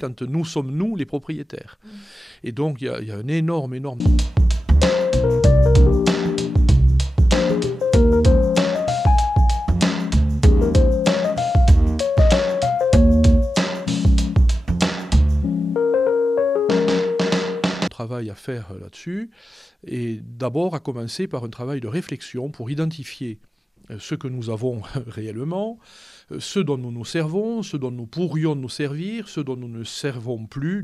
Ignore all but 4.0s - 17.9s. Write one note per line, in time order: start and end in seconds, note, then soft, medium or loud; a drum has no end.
4.00 4.16 F3 soft
4.00 4.16 A#3 soft
4.00 4.16 D4 medium
4.06 kick medium
4.06 shaker soft
4.19 closed hi-hat medium
4.19 shaker medium
4.37 kick medium
4.37 high conga soft
4.37 shaker soft
4.50 closed hi-hat medium
4.50 shaker soft
4.69 4.79 D2 loud
4.69 high conga medium
4.69 shaker soft
4.81 5.24 C5 loud
4.81 snare loud
4.81 closed hi-hat loud
4.81 shaker medium
5.00 shaker soft
5.13 5.39 B1 medium
5.13 closed hi-hat medium
5.13 low conga medium
5.13 shaker soft
5.24 5.45 A#4 medium
5.30 shaker soft
5.43 5.85 C2 loud
5.43 5.66 D5 loud
5.43 kick loud
5.43 closed hi-hat loud
5.43 shaker medium
5.63 5.87 A#4 medium
5.63 shaker soft
5.75 6.65 F3 medium
5.75 6.65 A#3 soft
5.75 6.65 D4 medium
5.75 kick loud
5.75 closed hi-hat medium
5.75 high conga soft
5.75 low conga medium
5.75 shaker soft
5.86 6.45 G4 medium
5.93 shaker soft
6.06 snare loud
6.06 closed hi-hat medium
6.06 shaker medium
6.25 high conga medium
6.25 shaker soft
6.38 closed hi-hat medium
6.38 low conga medium
6.38 shaker soft
6.55 kick medium
6.55 shaker soft
6.69 6.95 C2 medium
6.69 kick medium
6.69 closed hi-hat medium
6.69 shaker medium
6.88 high conga soft
6.88 shaker soft
7.00 closed hi-hat medium
7.00 shaker soft
7.18 kick loud
7.18 high conga medium
7.18 shaker soft
7.31 7.59 F3 medium
7.31 7.60 A#3 soft
7.31 7.60 D4 medium
7.31 7.51 C5 medium
7.31 snare loud
7.31 closed hi-hat loud
7.31 shaker medium
7.50 7.63 G#4 medium
7.50 high conga medium
7.50 shaker soft
7.62 7.71 G4 medium
7.62 closed hi-hat medium
7.62 low conga medium
7.62 shaker soft
7.80 7.95 C5 medium
7.80 shaker soft
7.92 8.35 D#2 loud
7.92 8.11 A#4 medium
7.92 kick loud
7.92 closed hi-hat loud
7.92 shaker medium
8.12 8.18 A#4 medium
8.12 shaker soft
8.24 8.68 F3 medium
8.24 8.69 G#3 medium
8.24 8.69 C#4 medium
8.24 8.58 C5 medium
8.24 kick loud
8.24 closed hi-hat medium
8.24 shaker soft
8.42 shaker soft
8.55 8.74 C#5 medium
8.55 snare loud
8.55 closed hi-hat medium
8.55 shaker medium
8.75 8.88 D#5 medium
8.75 shaker soft
8.87 9.07 F5 medium
8.87 open hi-hat medium
8.87 low conga medium
8.87 shaker soft
9.05 9.65 G#5 loud
9.05 kick medium
9.05 shaker soft
9.18 closed hi-hat medium
9.18 shaker medium
9.36 kick medium
9.36 high conga soft
9.36 shaker soft
9.49 closed hi-hat medium
9.49 shaker medium
9.68 9.79 F2 loud
9.68 high conga medium
9.68 shaker soft
9.81 10.09 F3 soft
9.81 10.09 G#3 soft
9.81 10.10 C#4 medium
9.81 snare loud
9.81 closed hi-hat loud
9.81 shaker medium
9.99 shaker soft
10.12 10.38 D2 medium
10.12 closed hi-hat medium
10.12 low conga medium
10.12 shaker soft
10.30 shaker soft
10.43 10.85 D#2 loud
10.43 11.33 F3 medium
10.43 11.34 G#3 medium
10.43 11.34 C#4 medium
10.43 10.63 G#4 medium
10.43 kick loud
10.43 closed hi-hat medium
10.43 shaker medium
10.62 10.68 A#4 medium
10.62 shaker soft
10.74 11.07 C5 medium
10.74 kick medium
10.74 closed hi-hat medium
10.74 shaker soft
10.92 shaker soft
11.05 11.23 C#5 medium
11.05 snare loud
11.05 closed hi-hat medium
11.05 shaker medium
11.24 11.31 D#5 medium
11.24 shaker soft
11.37 11.67 F5 medium
11.37 open hi-hat medium
11.37 low conga medium
11.37 shaker soft
11.55 kick medium
11.55 shaker soft
11.68 11.94 D#2 loud
11.68 kick medium
11.68 closed hi-hat medium
11.68 shaker medium
11.87 high conga soft
11.87 shaker soft
11.99 12.19 C#5 medium
11.99 closed hi-hat medium
11.99 shaker medium
12.17 12.32 D#5 loud
12.17 kick loud
12.17 snare soft
12.17 high conga medium
12.17 shaker soft
12.30 12.64 C#5 loud
12.30 snare loud
12.30 closed hi-hat loud
12.30 shaker medium
12.49 shaker soft
12.62 12.81 F5 loud
12.62 closed hi-hat medium
12.62 low conga medium
12.62 shaker soft
12.79 12.94 C5 medium
12.79 shaker soft
12.93 13.35 D#2 loud
12.93 13.83 C#5 medium
12.93 kick loud
12.93 closed hi-hat loud
12.93 shaker medium
13.11 shaker soft
13.24 kick loud
13.24 closed hi-hat medium
13.24 shaker soft
13.42 shaker soft
13.55 snare loud
13.55 closed hi-hat loud
13.55 shaker medium
13.75 shaker soft
13.86 14.31 F3 medium
13.86 14.31 G#3 medium
13.86 14.31 C#4 medium
13.86 open hi-hat medium
13.86 low conga soft
13.86 shaker soft
14.05 kick medium
14.05 shaker soft
14.18 closed hi-hat medium
14.18 shaker medium
14.36 kick medium
14.36 high conga soft
14.36 shaker soft
14.49 closed hi-hat medium
14.49 shaker medium
14.68 14.79 F2 medium
14.68 high conga medium
14.68 shaker soft
14.80 snare loud
14.80 closed hi-hat loud
14.80 shaker medium
14.99 shaker soft
15.12 15.38 D2 loud
15.12 closed hi-hat medium
15.12 low conga medium
15.12 shaker soft
15.29 shaker soft
15.43 15.72 F3 medium
15.43 15.72 G#3 soft
15.43 16.68 C#4 medium
15.76 15.92 A#4 medium
15.94 16.07 C5 loud
16.06 16.39 A#4 medium
16.37 16.54 C#5 loud
16.55 16.68 G#4 loud
16.68 16.97 F3 medium
16.68 16.97 G#3 soft
16.68 16.97 C#4 medium
16.68 17.59 A#4 medium
16.68 snare medium
16.88 snare medium
17.20 snare medium
17.32 snare loud
17.64 snare loud
17.82 snare medium